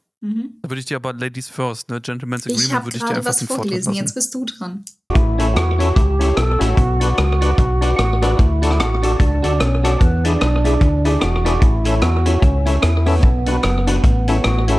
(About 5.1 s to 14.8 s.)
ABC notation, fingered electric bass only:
X:1
M:4/4
L:1/8
Q:"Swing" 1/4=148
K:Bm
V:1 name="Fingered electric bass" clef=bass
A,,,2 E,,2 C,,2 B,,, A,,, | B,,,2 C,,2 B,,,2 A,,,2 | D,,2 A,,,2 C,, D,, B,,,2 | E,,2 B,,,2 D,,2 E,,,2 |
A,,,2 E,,2 C,,2 E,,2 | B,,,2 F,,,2 A,,,2 A,,,2 |]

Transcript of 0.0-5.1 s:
Mhm. Da würde ich dir aber Ladies First, ne? Gentleman's Agreement würde ich dir einfach was den vorgelesen, jetzt bist du dran.